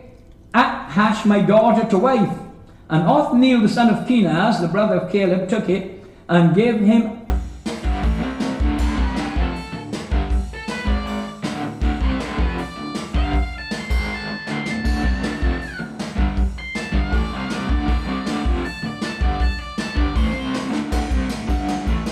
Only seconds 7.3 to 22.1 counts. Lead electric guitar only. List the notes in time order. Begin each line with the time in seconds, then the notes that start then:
8.81 A4 D5
9.02 A4 C5
9.21 F4 A4
9.41 A4
10.54 A4
10.69 B4
10.87 D5
11.07 D5
12.02 C5 E5
12.20 A4 D5
12.41 F#4 B4
12.59 D5
13.16 F5
13.58 A5
13.79 C6
14.14 A5
14.52 C6
14.71 A5
16.58 C6
16.76 A5
16.95 F5
17.15 D5
17.37 F5
17.53 D5
17.70 D5
18.65 A5
18.86 D5
19.03 A5
19.23 D5
19.40 A5
19.59 D5
19.79 A5
19.96 D5
20.16 C5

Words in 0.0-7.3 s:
Achsah my daughter to wife. And Othniel the son of Kenaz, the brother of Caleb, took it and gave him